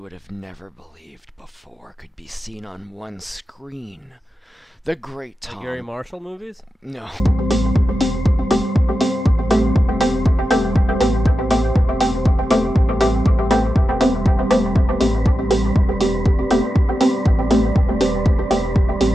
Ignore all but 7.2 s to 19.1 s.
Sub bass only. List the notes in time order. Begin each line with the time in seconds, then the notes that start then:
Already playing: A1
7.76 E1
8.51 E1
9.26 A1
9.76 E1
10.51 E1
11.01 A1
11.76 E1
12.51 E1
12.76 A1
13.26 A1
13.76 E1
14.51 E1
15.01 A1
15.76 E1
16.51 E1
17.26 A1
17.76 E1
18.51 E1
19.01 A1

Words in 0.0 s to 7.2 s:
would have never believed before could be seen on one screen. The great Tom. Like Garry Marshall movies? No,